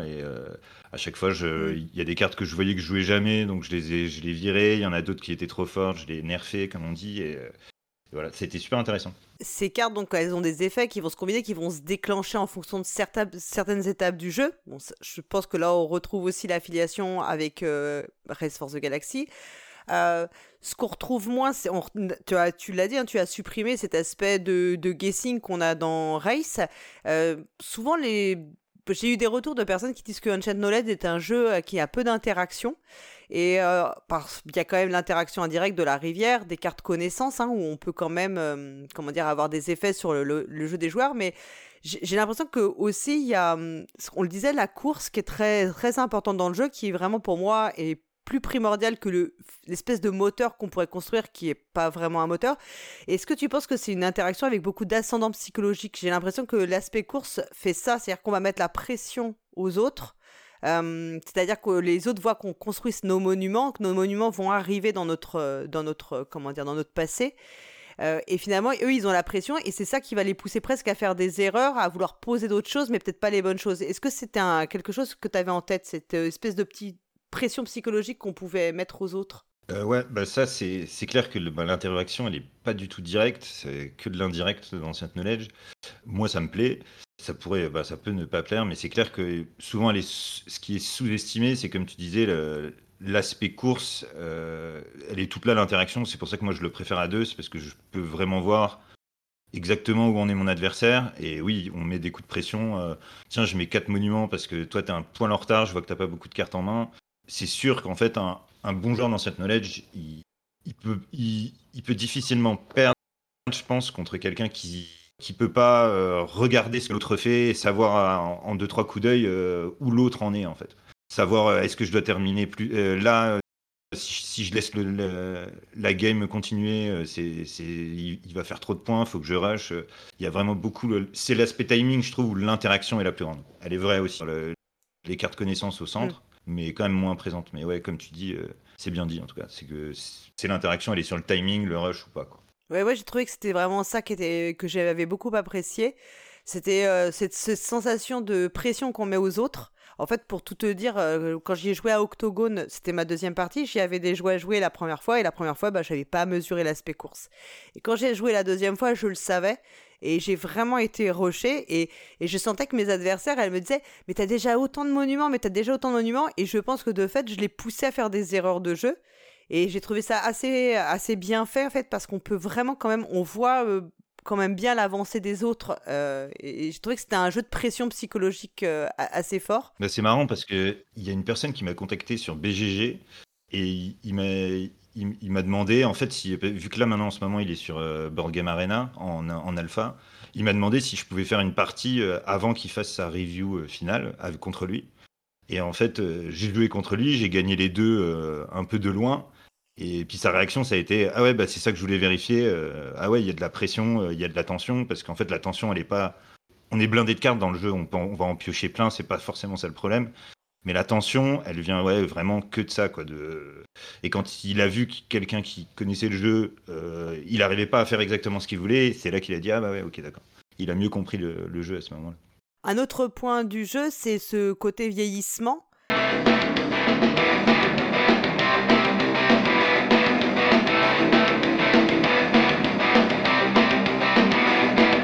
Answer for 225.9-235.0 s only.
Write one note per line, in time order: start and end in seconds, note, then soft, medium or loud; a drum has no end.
225.95 226.09 C2 medium
225.95 226.10 C3 medium
225.95 226.11 E3 medium
225.95 226.11 A3 medium
225.95 open hi-hat medium
226.10 226.24 C2 medium
226.10 226.25 C3 medium
226.10 226.25 E3 medium
226.10 open hi-hat soft
226.25 226.39 C2 medium
226.25 226.40 C3 medium
226.25 226.40 E3 medium
226.25 226.41 A3 loud
226.25 snare loud
226.25 open hi-hat medium
226.41 226.55 C2 medium
226.41 226.55 C3 medium
226.41 226.55 E3 medium
226.41 kick medium
226.41 open hi-hat medium
226.56 226.70 C2 medium
226.56 226.70 C3 medium
226.56 226.70 E3 medium
226.56 kick medium
226.56 open hi-hat medium
226.71 226.85 C2 medium
226.71 226.85 C3 medium
226.71 226.86 E3 medium
226.71 226.86 A3 medium
226.71 open hi-hat medium
226.86 227.00 C2 medium
226.86 227.00 C3 medium
226.86 227.00 E3 medium
226.86 snare medium
227.01 227.15 G1 medium
227.01 227.15 C3 medium
227.01 227.15 E3 medium
227.01 snare medium
227.16 227.30 E1 medium
227.16 227.31 E2 medium
227.16 227.32 B2 medium
227.16 227.30 E3 medium
227.16 227.31 G3 medium
227.16 227.32 B3 medium
227.16 kick loud
227.16 open hi-hat medium
227.31 227.45 E1 medium
227.31 227.46 E2 medium
227.31 227.46 B2 medium
227.31 227.46 E3 medium
227.31 227.46 G3 medium
227.31 open hi-hat medium
227.47 227.60 D2 medium
227.47 227.62 E2 medium
227.47 227.62 B2 medium
227.47 227.61 E3 loud
227.47 227.61 G3 loud
227.47 227.62 B3 loud
227.47 snare loud
227.47 open hi-hat medium
227.62 227.76 D2 medium
227.62 227.77 E2 medium
227.62 227.77 B2 medium
227.62 227.76 E3 medium
227.62 227.76 G3 medium
227.62 kick medium
227.62 open hi-hat medium
227.78 227.91 E1 medium
227.78 227.92 E2 medium
227.78 227.92 B2 medium
227.78 227.91 E3 medium
227.78 227.92 G3 medium
227.78 kick medium
227.78 open hi-hat medium
227.92 228.06 B1 medium
227.92 228.07 E2 medium
227.92 228.08 B2 medium
227.92 228.06 E3 medium
227.92 228.07 G3 medium
227.92 228.07 B3 medium
227.92 open hi-hat medium
228.07 228.21 E2 medium
228.07 228.22 E2 medium
228.07 228.22 B2 medium
228.07 228.22 E3 medium
228.07 228.22 G3 medium
228.07 snare loud
228.07 open hi-hat medium
228.23 228.37 E1 medium
228.23 228.37 E2 medium
228.23 228.38 B2 medium
228.23 228.37 E3 medium
228.23 228.37 G3 medium
228.23 kick medium
228.23 open hi-hat medium
228.38 228.52 C2 medium
228.38 228.52 C3 medium
228.38 228.52 G3 medium
228.38 228.53 C4 medium
228.38 kick loud
228.38 open hi-hat medium
228.53 228.66 C2 medium
228.53 228.67 C3 medium
228.53 228.67 G3 medium
228.53 open hi-hat soft
228.68 228.82 C2 medium
228.68 228.82 C3 medium
228.68 228.83 G3 loud
228.68 228.83 C4 loud
228.68 snare loud
228.68 open hi-hat medium
228.83 228.98 C2 medium
228.83 228.97 C3 medium
228.83 228.98 G3 medium
228.83 kick medium
228.83 open hi-hat medium
228.99 229.13 C2 medium
228.99 229.13 C3 medium
228.99 229.13 G3 medium
228.99 kick medium
228.99 open hi-hat medium
229.14 229.28 C2 medium
229.14 229.28 C3 medium
229.14 229.28 G3 medium
229.14 229.29 C4 medium
229.14 open hi-hat medium
229.29 229.43 C2 loud
229.29 229.43 C3 medium
229.29 229.43 G3 medium
229.29 snare loud
229.29 open hi-hat medium
229.44 229.58 B1 medium
229.44 229.60 E2 medium
229.44 229.58 B2 medium
229.44 229.60 E3 medium
229.44 229.58 G3 medium
229.44 229.59 B3 loud
229.44 kick medium
229.44 open hi-hat medium
229.59 229.73 B1 medium
229.59 229.74 E2 medium
229.59 229.74 B2 medium
229.59 229.75 E3 loud
229.59 229.74 G3 medium
229.59 229.75 B3 loud
229.59 open hi-hat medium
229.75 229.88 B1 medium
229.75 229.89 E2 medium
229.75 229.89 B2 medium
229.75 229.89 G3 medium
229.75 open hi-hat medium
229.90 230.03 A1 medium
229.90 230.05 E2 medium
229.90 230.05 B2 medium
229.90 230.06 E3 loud
229.90 230.05 G3 medium
229.90 230.05 B3 loud
229.90 snare loud
229.90 open hi-hat medium
230.06 230.19 A1 medium
230.06 230.20 E2 medium
230.06 230.20 B2 medium
230.06 230.20 G3 medium
230.06 kick medium
230.06 open hi-hat medium
230.21 230.34 B1 medium
230.21 230.35 E2 medium
230.21 230.35 B2 medium
230.21 230.35 G3 medium
230.21 kick medium
230.21 open hi-hat medium
230.36 230.49 F#1 medium
230.36 230.50 E2 medium
230.36 230.50 B2 medium
230.36 230.51 E3 loud
230.36 230.50 G3 medium
230.36 230.51 B3 medium
230.36 open hi-hat medium
230.51 230.65 E2 medium
230.51 230.65 B2 medium
230.51 230.65 B2 loud
230.51 230.65 G3 medium
230.51 snare loud
230.51 open hi-hat medium
230.66 230.80 C2 medium
230.66 230.81 A2 medium
230.66 230.81 C3 medium
230.66 230.81 E3 loud
230.66 230.81 A3 loud
230.66 kick loud
230.66 open hi-hat medium
230.81 230.95 C2 medium
230.81 230.97 A2 medium
230.81 230.96 C3 medium
230.81 230.96 E3 medium
230.81 230.97 A3 loud
230.81 open hi-hat medium
230.97 231.10 C2 medium
230.97 231.11 A2 medium
230.97 231.11 C3 medium
230.97 231.11 E3 medium
230.97 open hi-hat soft
231.12 231.25 C2 medium
231.12 231.26 A2 medium
231.12 231.26 C3 medium
231.12 231.26 E3 medium
231.12 231.27 A3 loud
231.12 snare loud
231.12 open hi-hat medium
231.27 231.41 C2 medium
231.27 231.41 A2 medium
231.27 231.41 C3 medium
231.27 231.41 E3 medium
231.27 kick medium
231.27 open hi-hat medium
231.42 231.56 C2 medium
231.42 231.57 A2 medium
231.42 231.56 C3 medium
231.42 231.56 E3 medium
231.42 kick medium
231.42 open hi-hat medium
231.58 231.71 C2 medium
231.58 231.73 A2 medium
231.58 231.72 C3 medium
231.58 231.73 E3 medium
231.58 231.73 A3 medium
231.58 open hi-hat medium
231.73 231.86 C2 medium
231.73 231.87 A2 medium
231.73 231.87 C3 medium
231.73 231.87 E3 medium
231.73 snare loud
231.73 open hi-hat medium
231.89 232.02 G1 medium
231.89 232.02 A2 medium
231.89 232.02 C3 medium
231.89 232.02 E3 medium
231.89 kick medium
231.89 open hi-hat medium
232.03 232.17 E1 medium
232.03 232.18 E2 medium
232.03 232.18 B2 medium
232.03 232.17 E3 medium
232.03 232.17 G3 medium
232.03 232.18 B3 loud
232.03 kick loud
232.03 open hi-hat medium
232.18 232.32 E1 medium
232.18 232.33 E2 medium
232.18 232.33 B2 medium
232.18 232.32 E3 medium
232.18 232.32 G3 medium
232.18 open hi-hat medium
232.33 232.47 D2 medium
232.33 232.48 E2 medium
232.33 232.48 B2 loud
232.33 232.48 E3 medium
232.33 232.48 G3 medium
232.33 232.48 B3 loud
232.33 snare loud
232.33 open hi-hat medium
232.49 232.62 D2 medium
232.49 232.63 E2 medium
232.49 232.63 B2 medium
232.49 232.63 E3 medium
232.49 232.63 G3 medium
232.49 kick medium
232.49 open hi-hat medium
232.64 232.77 E1 medium
232.64 232.78 E2 medium
232.64 232.78 B2 medium
232.64 232.78 E3 medium
232.64 232.78 G3 medium
232.64 kick medium
232.64 open hi-hat medium
232.79 232.92 B1 medium
232.79 232.94 E2 medium
232.79 232.94 B2 medium
232.79 232.93 E3 medium
232.79 232.93 G3 medium
232.79 232.94 B3 medium
232.79 open hi-hat medium
232.94 233.08 E2 medium
232.94 233.09 B2 medium
232.94 233.08 E3 medium
232.94 233.08 G3 medium
232.94 snare loud
232.94 open hi-hat medium
233.10 233.23 E1 medium
233.10 233.23 E2 medium
233.10 233.24 B2 medium
233.10 233.23 E3 medium
233.10 233.24 G3 medium
233.10 kick medium
233.10 open hi-hat medium
233.24 233.38 C2 medium
233.24 233.38 C3 medium
233.24 233.38 G3 medium
233.24 233.40 C4 loud
233.24 kick loud
233.24 open hi-hat medium
233.39 233.53 C2 medium
233.39 233.54 C3 medium
233.39 233.54 G3 medium
233.39 open hi-hat medium
233.55 233.69 C2 medium
233.55 233.69 C3 medium
233.55 233.70 G3 medium
233.55 233.70 C4 loud
233.55 snare loud
233.55 open hi-hat medium
233.70 233.84 C2 medium
233.70 233.84 C3 medium
233.70 233.84 G3 medium
233.70 kick medium
233.70 open hi-hat medium
233.86 233.99 C2 medium
233.86 234.00 C3 medium
233.86 234.00 G3 medium
233.86 kick medium
233.86 open hi-hat medium
234.01 234.14 C2 medium
234.01 234.15 C3 medium
234.01 234.16 G3 medium
234.01 234.16 C4 medium
234.01 open hi-hat medium
234.16 234.30 A#1 medium
234.16 234.30 C3 medium
234.16 234.30 G3 medium
234.16 snare loud
234.16 open hi-hat medium
234.30 234.44 B1 medium
234.30 234.45 E2 medium
234.30 234.45 B2 medium
234.30 234.46 E3 loud
234.30 234.46 G3 medium
234.30 234.46 B3 medium
234.30 kick loud
234.30 open hi-hat medium
234.46 234.60 B1 medium
234.46 234.61 E2 medium
234.46 234.60 B2 medium
234.46 234.61 E3 medium
234.46 234.61 G3 loud
234.46 234.61 B3 loud
234.46 open hi-hat medium
234.61 234.75 B1 medium
234.61 234.75 E2 medium
234.61 234.75 B2 medium
234.61 234.76 G3 medium
234.61 open hi-hat soft
234.76 234.90 A1 medium
234.76 234.91 E2 medium
234.76 234.91 B2 medium
234.76 234.92 E3 loud
234.76 234.92 G3 medium
234.76 234.92 B3 loud
234.76 snare loud
234.76 open hi-hat medium
234.92 235.03 A1 medium
234.92 235.03 E2 medium
234.92 235.03 B2 medium
234.92 235.03 G3 medium
234.92 kick medium
234.92 open hi-hat medium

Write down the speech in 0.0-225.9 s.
Et euh, à chaque fois, il y a des cartes que je voyais que je jouais jamais, donc je les ai, je les virais. Il y en a d'autres qui étaient trop fortes, je les nerfais, comme on dit. Et, euh, voilà, c'était super intéressant. Ces cartes, donc, elles ont des effets qui vont se combiner, qui vont se déclencher en fonction de certaines étapes du jeu. Je pense que là, on retrouve aussi l'affiliation avec euh, Race for the Galaxy. Euh, ce qu'on retrouve moins, c'est, tu, as, tu l'as dit, hein, tu as supprimé cet aspect de, de guessing qu'on a dans Race. Euh, souvent, les j'ai eu des retours de personnes qui disent que Unchained Knowledge est un jeu euh, qui a peu d'interaction. Et euh, il y a quand même l'interaction indirecte de la rivière, des cartes connaissances, hein, où on peut quand même, euh, comment dire, avoir des effets sur le, jeu des joueurs. Mais j'ai l'impression que aussi il y a, on le disait, la course qui est très très importante dans le jeu, qui vraiment pour moi est plus primordial que l'espèce de moteur qu'on pourrait construire qui est pas vraiment un moteur. Est-ce que tu penses que c'est une interaction avec beaucoup d'ascendant psychologique J'ai l'impression que l'aspect course fait ça, c'est-à-dire qu'on va mettre la pression aux autres. Euh, c'est-à-dire que les autres voient qu'on construise nos monuments, que nos monuments vont arriver dans notre, dans notre, comment dire, dans notre passé. Euh, et finalement, eux, ils ont la pression et c'est ça qui va les pousser presque à faire des erreurs, à vouloir poser d'autres choses, mais peut-être pas les bonnes choses. Est-ce que c'était quelque chose que tu avais en tête, cette euh, espèce de petit pression psychologique qu'on pouvait mettre aux autres euh, ouais, bah ça c'est clair que bah, l'interaction elle est pas du tout directe, c'est que de l'indirect dans Saint Knowledge. Moi ça me plaît, ça pourrait, bah, ça peut ne pas plaire, mais c'est clair que souvent ce qui est sous-estimé, c'est comme tu disais l'aspect course, euh, elle est toute là l'interaction. C'est pour ça que moi je le préfère à deux, c'est parce que je peux vraiment voir exactement où en est mon adversaire. Et oui, on met des coups de pression. Euh, tiens, je mets quatre monuments parce que toi, tu as un point en retard, je vois que tu pas beaucoup de cartes en main c'est sûr qu'en fait, un, bon joueur dans cette knowledge, il, peut, il, peut difficilement perdre, je pense, contre quelqu'un qui, qui peut pas euh, regarder ce que l'autre fait et savoir en, deux trois coups d'œil euh, où l'autre en est en fait. Savoir euh, est-ce que je dois terminer plus là si, je laisse la game continuer, c'est, c'est, il, va faire trop de points, faut que je rush. Il y a vraiment beaucoup. c'est l'aspect timing, je trouve, où l'interaction est la plus grande. Elle est vraie aussi. les cartes connaissances au centre. Mais quand même moins présente. Mais ouais, comme tu dis, c'est bien dit en tout cas. C'est que c'est l'interaction, elle est sur le timing, le rush ou pas. Quoi. Ouais, ouais, j'ai trouvé que c'était vraiment ça qui était, que j'avais beaucoup apprécié. C'était euh, cette, sensation de pression qu'on met aux autres. En fait, pour tout te dire, euh, quand j'y ai joué à Octogone, c'était ma deuxième partie, j'y avais des jouets à jouer la première fois, et la première fois, bah, j'avais pas mesuré l'aspect course. Et quand j'ai joué la deuxième fois, je le savais, et j'ai vraiment été rushé, et, et je sentais que mes adversaires, elles me disaient, mais t'as déjà autant de monuments, mais t'as déjà autant de monuments, et je pense que de fait, je les poussais à faire des erreurs de jeu, et j'ai trouvé ça assez, assez bien fait, en fait, parce qu'on peut vraiment, quand même, on voit euh, quand même bien l'avancée des autres. Euh, et j'ai trouvé que c'était un jeu de pression psychologique euh, assez fort. Bah, c'est marrant parce qu'il y a une personne qui m'a contacté sur BGG et il, m'a il, m'a demandé, en fait, vu que là maintenant en ce moment il est sur Board Game Arena en, en alpha, il m'a demandé si je pouvais faire une partie avant qu'il fasse sa review finale contre lui. Et en fait, j'ai joué contre lui, j'ai gagné les deux un peu de loin. Et puis sa réaction, ça a été ah ouais bah c'est ça que je voulais vérifier. Euh, ah ouais il y a de la pression, euh, il y a de la tension parce qu'en fait la tension elle est pas. On est blindé de cartes dans le jeu, on, va en piocher plein, c'est pas forcément ça le problème. Mais la tension, elle vient ouais vraiment que de ça quoi. De et quand il a vu quelqu'un qui connaissait le jeu, euh, il n'arrivait pas à faire exactement ce qu'il voulait. C'est là qu'il a dit ah bah ouais ok d'accord. Il a mieux compris le jeu à ce moment-là. Un autre point du jeu, c'est ce côté vieillissement.